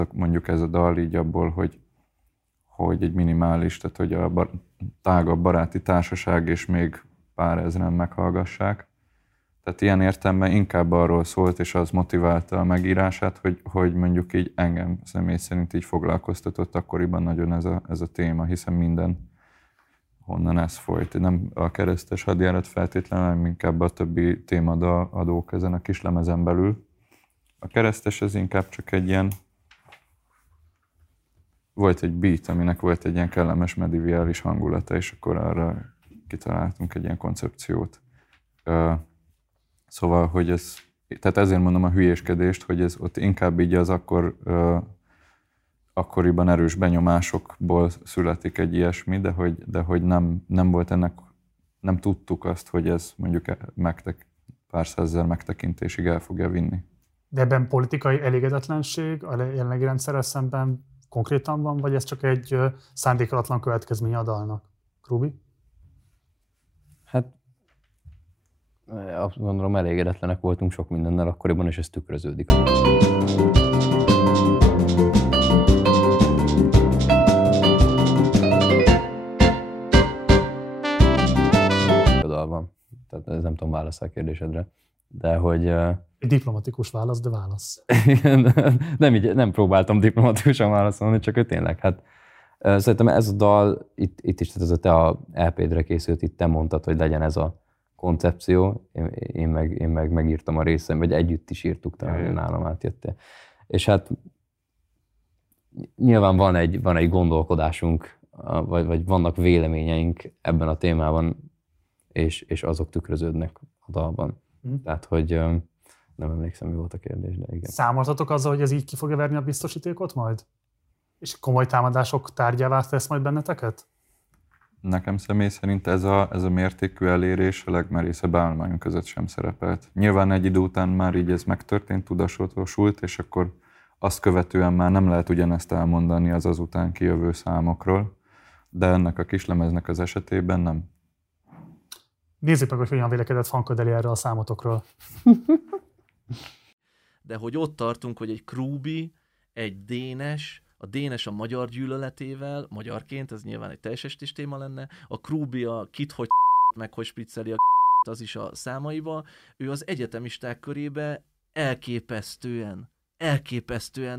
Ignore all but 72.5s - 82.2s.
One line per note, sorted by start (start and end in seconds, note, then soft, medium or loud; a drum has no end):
72.50 72.93 C2 medium
72.50 78.83 C4 medium
72.50 72.60 C4 medium
72.50 74.59 D4 medium
72.50 72.61 D4 medium
72.50 74.59 E4 medium
72.50 72.61 G4 medium
72.50 72.66 D5 medium
72.58 low conga soft
72.67 72.84 C5 loud
72.67 closed hi-hat soft
72.67 low conga medium
72.75 shekere medium
72.84 72.95 E3 medium
72.84 72.96 C4 medium
72.84 72.96 D4 medium
72.84 72.96 G4 medium
72.84 73.18 B4 medium
72.84 closed hi-hat soft
72.84 low agogo medium
72.94 high conga medium
72.94 low conga medium
73.01 73.46 G2 medium
73.01 snare medium
73.01 closed hi-hat medium
73.01 muted conga medium
73.01 low agogo medium
73.01 shekere medium
73.20 closed hi-hat soft
73.20 low conga medium
73.28 shekere medium
73.36 73.48 E3 medium
73.36 73.48 C4 medium
73.36 73.49 D4 medium
73.36 73.49 G4 medium
73.36 closed hi-hat soft
73.36 high conga medium
73.36 low agogo medium
73.48 low conga medium
73.55 74.00 C3 medium
73.55 74.05 D5 loud
73.55 kick loud
73.55 closed hi-hat medium
73.55 muted conga medium
73.55 low conga soft
73.55 shekere loud
73.65 low conga soft
73.72 closed hi-hat soft
73.72 high conga medium
73.72 low conga medium
73.72 low agogo medium
73.72 shekere soft
73.81 shekere medium
73.90 74.01 E3 medium
73.90 74.02 C4 medium
73.90 74.02 G4 medium
73.90 closed hi-hat medium
73.90 low agogo medium
73.99 low conga medium
73.99 shekere soft
74.08 74.52 G2 medium
74.08 74.58 C5 medium
74.08 snare medium
74.08 closed hi-hat medium
74.08 muted conga medium
74.08 low conga soft
74.08 shekere medium
74.20 high conga medium
74.26 closed hi-hat medium
74.26 low conga loud
74.26 low agogo medium
74.35 low conga soft
74.35 shekere medium
74.43 74.54 E3 medium
74.43 74.54 C4 medium
74.43 74.55 D4 medium
74.43 74.56 G4 medium
74.43 closed hi-hat soft
74.53 low conga medium
74.60 75.06 F2 loud
74.60 74.72 F3 medium
74.60 75.67 A3 medium
74.60 74.72 F4 medium
74.60 75.67 F4 medium
74.60 74.73 A4 medium
74.60 muted nylon-string guitar stroke medium
74.60 kick medium
74.60 closed hi-hat medium
74.60 muted conga loud
74.60 high conga loud
74.60 low agogo medium
74.60 shekere loud
74.70 low conga soft
74.79 closed hi-hat soft
74.79 low conga medium
74.88 shekere medium
74.96 75.07 F3 medium
74.96 75.08 C4 medium
74.96 75.08 F4 medium
74.96 75.09 A4 medium
74.96 snare soft
74.96 closed hi-hat medium
74.96 low agogo medium
75.05 low conga medium
75.13 75.59 C2 medium
75.13 snare medium
75.13 closed hi-hat medium
75.13 muted conga loud
75.13 low agogo medium
75.13 shekere loud
75.32 75.82 D5 loud
75.32 closed hi-hat medium
75.32 low conga medium
75.42 shekere medium
75.49 75.61 F3 medium
75.49 75.61 C4 medium
75.49 75.61 F4 medium
75.49 75.62 A4 medium
75.49 closed hi-hat soft
75.49 high conga loud
75.49 low agogo medium
75.58 low conga medium
75.67 76.12 G2 medium
75.67 75.78 G3 medium
75.67 75.78 C4 medium
75.67 75.79 D4 medium
75.67 78.84 D4 medium
75.67 76.74 G4 medium
75.67 75.79 G4 medium
75.67 kick loud
75.67 closed hi-hat medium
75.67 muted conga medium
75.67 low conga soft
75.67 shekere loud
75.77 low conga soft
75.77 shekere soft
75.85 76.35 C5 medium
75.85 closed hi-hat soft
75.85 high conga medium
75.85 low conga medium
75.85 low agogo medium
75.85 shekere soft
75.94 shekere medium
76.02 76.13 G3 medium
76.02 76.14 C4 medium
76.02 76.15 D4 medium
76.02 76.15 G4 medium
76.02 closed hi-hat soft
76.02 low agogo medium
76.11 low conga medium
76.11 shekere soft
76.20 76.65 D2 loud
76.20 snare medium
76.20 closed hi-hat medium
76.20 muted conga medium
76.20 low conga soft
76.20 shekere medium
76.29 high conga medium
76.38 closed hi-hat medium
76.38 low conga medium
76.38 low agogo medium
76.48 low conga soft
76.48 shekere medium
76.56 76.67 G3 medium
76.56 76.68 C4 medium
76.56 76.68 D4 medium
76.56 76.69 G4 medium
76.56 closed hi-hat soft
76.65 low conga medium
76.73 77.19 C2 medium
76.73 76.85 E3 medium
76.73 76.85 D4 medium
76.73 78.85 E4 medium
76.73 76.86 G4 loud
76.73 muted nylon-string guitar stroke medium
76.73 kick medium
76.73 closed hi-hat medium
76.73 muted conga loud
76.73 high conga loud
76.73 low agogo medium
76.73 shekere loud
76.83 low conga soft
76.91 closed hi-hat medium
76.91 low conga loud
77.00 shekere medium
77.09 77.21 E3 medium
77.09 77.21 C4 medium
77.09 77.21 D4 medium
77.09 77.59 E5 loud
77.09 muted nylon-string guitar stroke medium
77.09 closed hi-hat medium
77.09 low agogo medium
77.19 low conga medium
77.27 77.72 G2 medium
77.27 snare medium
77.27 closed hi-hat medium
77.27 muted conga medium
77.27 low agogo medium
77.27 shekere medium
77.45 closed hi-hat medium
77.45 low conga loud
77.53 shekere medium
77.62 77.73 E3 medium
77.62 77.74 C4 medium
77.62 77.75 D4 medium
77.62 77.75 G4 medium
77.62 78.13 D5 loud
77.62 closed hi-hat medium
77.62 high conga loud
77.62 low agogo medium
77.71 low conga medium
77.79 78.25 C3 loud
77.79 kick medium
77.79 closed hi-hat medium
77.79 muted conga medium
77.79 low conga soft
77.79 shekere medium
77.88 shekere soft
77.98 closed hi-hat soft
77.98 high conga medium
77.98 low conga medium
77.98 low agogo medium
77.98 shekere soft
78.06 shekere medium
78.16 78.27 E3 medium
78.16 78.27 C4 medium
78.16 78.28 D4 medium
78.16 78.28 G4 medium
78.16 closed hi-hat medium
78.16 low agogo medium
78.24 low conga medium
78.24 shekere soft
78.33 78.79 G2 medium
78.33 snare medium
78.33 closed hi-hat medium
78.33 muted conga medium
78.33 low conga soft
78.33 shekere medium
78.43 78.52 D#5 medium
78.43 high conga medium
78.51 78.61 E5 medium
78.51 closed hi-hat medium
78.51 low conga medium
78.51 low agogo medium
78.60 78.70 D5 loud
78.60 low conga soft
78.60 shekere medium
78.68 78.80 E3 medium
78.68 78.80 C4 medium
78.68 78.81 D4 medium
78.68 78.81 G4 medium
78.68 78.79 C5 medium
78.68 closed hi-hat soft
78.79 78.87 B4 medium
78.79 low conga medium
78.86 78.94 F2 medium
78.86 79.92 A3 medium
78.86 78.93 A3 medium
78.86 80.97 C4 medium
78.86 78.93 C4 loud
78.86 79.92 F4 medium
78.86 78.93 F4 loud
78.86 78.93 A4 medium
78.86 78.93 C5 medium
78.86 78.93 F5 medium
78.86 kick medium
78.86 snare medium
78.86 low conga loud
78.86 low agogo loud
78.86 shekere loud
79.40 79.47 F2 loud
79.40 79.46 A3 loud
79.40 79.46 C4 loud
79.40 79.46 F4 loud
79.40 79.46 A4 loud
79.40 79.46 C5 loud
79.40 79.46 F5 medium
79.40 kick medium
79.40 snare medium
79.40 low conga medium
79.40 low agogo loud
79.40 shekere loud
79.93 80.01 G1 medium
79.93 79.99 G3 loud
79.93 79.99 C4 loud
79.93 79.99 D4 loud
79.93 81.00 D4 medium
79.93 79.99 G4 loud
79.93 81.00 G4 medium
79.93 79.99 C5 medium
79.93 79.99 D5 loud
79.93 kick medium
79.93 snare medium
79.93 low conga medium
79.93 low agogo loud
79.93 shekere loud
80.29 80.36 G1 loud
80.29 80.35 G3 loud
80.29 80.35 C4 loud
80.29 80.35 D4 loud
80.29 80.35 G4 loud
80.29 80.35 C5 medium
80.29 80.35 D5 loud
80.29 kick medium
80.29 snare medium
80.29 low conga medium
80.29 low agogo loud
80.29 shekere medium
80.84 81.02 D4 medium
81.00 81.44 C2 medium
81.00 81.11 E3 medium
81.00 81.11 C4 medium
81.00 82.22 C4 medium
81.00 82.22 D4 medium
81.00 81.12 D4 medium
81.00 81.17 E4 medium
81.00 82.22 E4 medium
81.00 81.12 G4 medium
81.00 81.12 D5 medium
81.00 kick medium
81.00 closed hi-hat medium
81.00 muted conga medium
81.00 low agogo medium
81.00 shekere loud
81.10 low conga medium
81.17 81.26 G4 medium
81.17 81.30 D5 medium
81.17 closed hi-hat soft
81.17 high conga medium
81.17 low conga soft
81.26 shekere medium
81.35 81.46 E3 medium
81.35 81.47 C4 medium
81.35 81.47 D4 medium
81.35 81.53 G4 medium
81.35 81.48 G4 medium
81.35 closed hi-hat soft
81.35 low agogo medium
81.35 shekere soft
81.44 muted conga medium
81.44 low conga medium
81.44 shekere soft
81.52 81.98 G2 medium
81.52 81.69 A4 loud
81.52 81.65 E5 medium
81.52 snare medium
81.52 closed hi-hat medium
81.52 low agogo medium
81.52 shekere medium
81.61 high conga medium
81.61 shekere soft
81.70 81.90 B4 loud
81.70 81.83 D5 medium
81.70 closed hi-hat soft
81.79 low conga medium
81.79 shekere medium
81.87 81.99 E3 medium
81.87 82.00 C4 medium
81.87 82.00 D4 medium
81.87 82.01 G4 medium
81.87 82.09 A4 medium
81.87 82.00 E5 medium
81.87 closed hi-hat soft
81.87 muted conga medium
81.87 low agogo medium
82.06 82.22 C2 medium
82.06 82.22 G4 medium
82.06 82.18 D5 medium
82.06 kick medium
82.06 closed hi-hat medium
82.06 high conga medium
82.06 shekere loud
82.15 low conga medium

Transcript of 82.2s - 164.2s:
a dalban. Tehát ez nem tudom válasz a kérdésedre. De hogy... Egy diplomatikus válasz, de válasz. nem, így, nem próbáltam diplomatikusan válaszolni, csak tényleg, hát szerintem ez a dal, itt, itt is, tehát ez a te a LP-dre készült, itt te mondtad, hogy legyen ez a koncepció, én, én, meg, én meg megírtam a részem, vagy együtt is írtuk, talán nálam átjöttél. És hát nyilván van egy, van egy gondolkodásunk, vagy, vagy vannak véleményeink ebben a témában, és, és azok tükröződnek a dalban. Mm. Tehát, hogy nem emlékszem, mi volt a kérdés, de igen. Számoltatok azzal, hogy ez így ki fogja verni a biztosítékot majd? És komoly támadások tárgyává tesz majd benneteket? Nekem személy szerint ez a, ez a mértékű elérés a legmerészebb állományunk között sem szerepelt. Nyilván egy idő után már így ez megtörtént, tudatosult, és akkor azt követően már nem lehet ugyanezt elmondani az azután kijövő számokról, de ennek a kislemeznek az esetében nem. Nézzük meg, hogy hogyan vélekedett Fankadeli erről a számotokról. De hogy ott tartunk, hogy egy Krúbi, egy Dénes, a Dénes a magyar gyűlöletével, magyarként, ez nyilván egy teljes estés téma lenne, a Krúbi a kit, hogy meg hogy spricceli a az is a számaiba, ő az egyetemisták körébe elképesztően, elképesztően